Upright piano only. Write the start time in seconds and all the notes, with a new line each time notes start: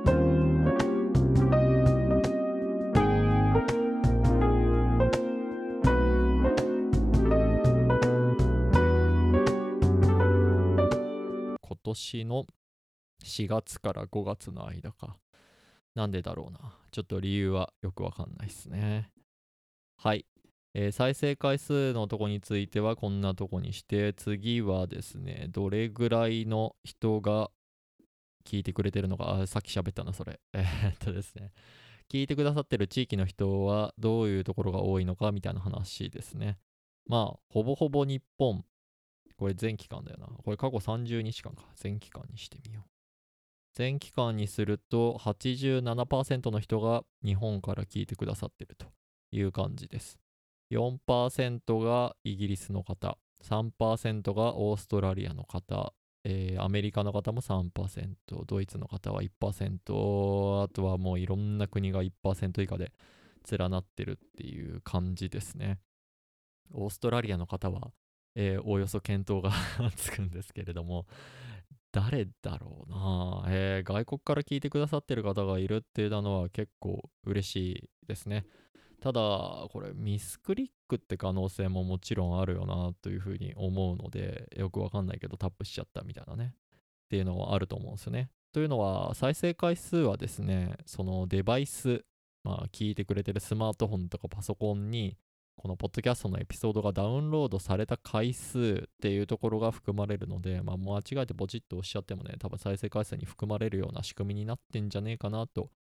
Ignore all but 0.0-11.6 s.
0.07 C5
0.66 C#5
1.52 D#5
2.11 D#5
2.96 G#4
3.55 A#4
4.41 G#4
5.00 C5
5.87 B4
6.44 C5
7.31 D#5
7.90 B4
8.75 B4
9.34 C#5
10.20 B4
10.78 D5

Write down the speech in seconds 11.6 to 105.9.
今年の 4月から5月の間か。なんでだろうな。ちょっと理由はよくわかんないですね。はい。えー、再生回数のとこについてはこんなとこにして、次はですね、どれぐらいの人が聞いてくれてるのか、あ、さっき喋ったな、それ。えー、っとですね。聞いてくださってる地域の人はどういうところが多いのかみたいな話ですね。まあ、ほぼほぼ日本。これ全期間だよな。これ過去30日間か。全期間にしてみよう。全期間にすると87%の人が日本から聞いてくださってると いう感じです。4%がイギリスの方、3%がオーストラリアの方、えー、アメリカの方も3%、ドイツの方は1%、あとはもういろんな国が1%以下で 連なってるっていう感じですね。オーストラリアの方は、えー、おおよそ検討がつくんですけれども、誰だろうな、えー、外国から聞いてくださってる方がいるっていうのは結構嬉しいですね。ただ、これミスクリックって可能性ももちろんあるよなというふうに思うので、よくわかんないけどタップしちゃったみたいなね。っていうのはあると思うんですよね。というのは、再生回数はですね、そのデバイス、まあ、聞いてくれてるスマートフォンとかパソコンに、このポッドキャストのエピソードがダウンロードされた回数っていうところが含まれるので、まあ、間違えてポチッと押しちゃってもね、多分再生回数に含まれるような仕組みになってんじゃねえかなと